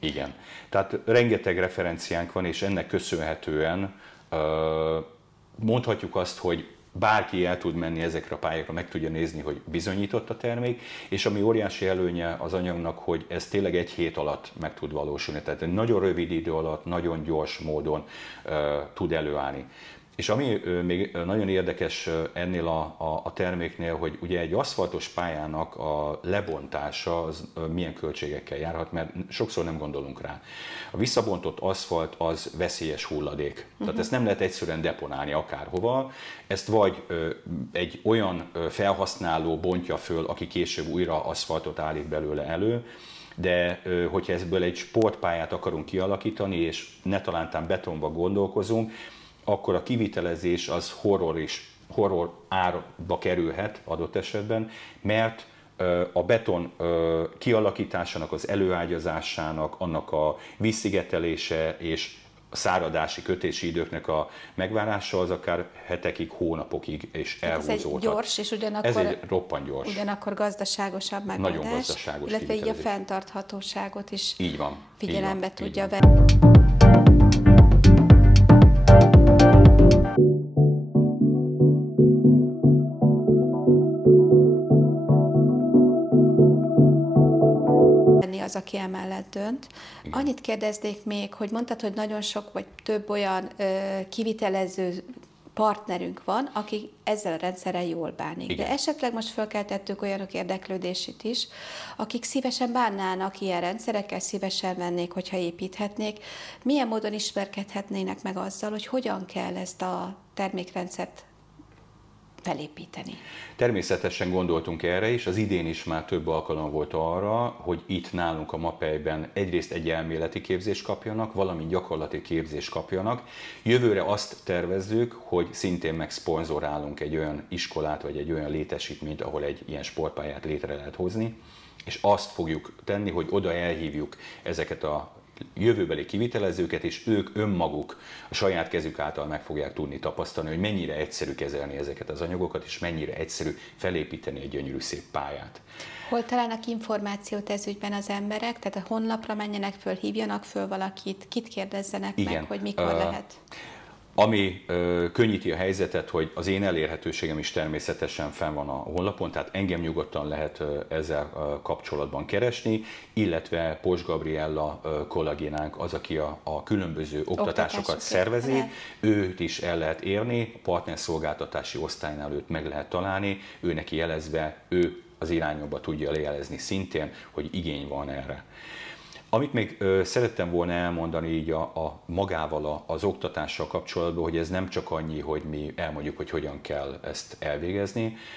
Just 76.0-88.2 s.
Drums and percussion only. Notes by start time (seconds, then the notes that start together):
76.03 kick
76.29 closed hi-hat
76.42 low conga
76.55 kick
76.81 closed hi-hat
76.94 low bongo
77.07 kick
77.20 low bongo
77.32 closed hi-hat
77.58 kick
77.72 low bongo
77.84 closed hi-hat
77.98 low conga
78.10 kick
78.36 closed hi-hat
78.49 low bongo, low conga
78.62 kick
78.88 closed hi-hat
79.01 closed hi-hat, low bongo
79.14 kick
79.27 low bongo
79.39 closed hi-hat
79.53 low bongo
79.65 kick
79.79 low conga
79.91 closed hi-hat
80.43 closed hi-hat
80.95 closed hi-hat
81.46 closed hi-hat
81.98 closed hi-hat
82.50 closed hi-hat
83.01 closed hi-hat
83.53 closed hi-hat
84.05 closed hi-hat
84.57 closed hi-hat
85.08 closed hi-hat
85.60 closed hi-hat
86.12 closed hi-hat
86.63 closed hi-hat
87.15 closed hi-hat
87.67 closed hi-hat